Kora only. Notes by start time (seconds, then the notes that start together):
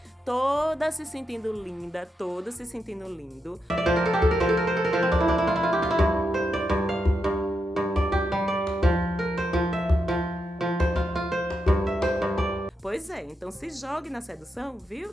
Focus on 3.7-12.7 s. Already playing: F3 G4 G5
3.70 E5
3.78 D5
3.86 F3 C5
3.96 A#4
4.06 A4
4.13 G4
4.22 A4
4.31 A#4
4.40 F3 C5
4.49 A4
4.57 A#4
4.67 C5
4.77 A4
4.85 A#4
4.93 F3 C5
5.03 C4
5.12 D4
5.20 E4
5.28 D4
5.38 E4
5.47 F4
5.56 E4
5.63 F4
5.73 G4
5.82 F4
5.90 E4
5.99 G2
6.34 C5
6.53 D5
6.70 G2
6.89 F5
7.24 G2
7.76 G2
7.96 D5
8.12 G4
8.32 G3
8.48 D5
8.83 F3
9.19 A#4
9.38 C5
9.53 F3
9.73 E5
10.08 F3
10.61 F3
10.80 C5
10.96 F4
11.15 F4
11.32 C5
11.68 G2
11.87 E5
12.03 C5
12.22 G2
12.38 D5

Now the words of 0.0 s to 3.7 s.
toda se sentindo linda, todo se sentindo lindo.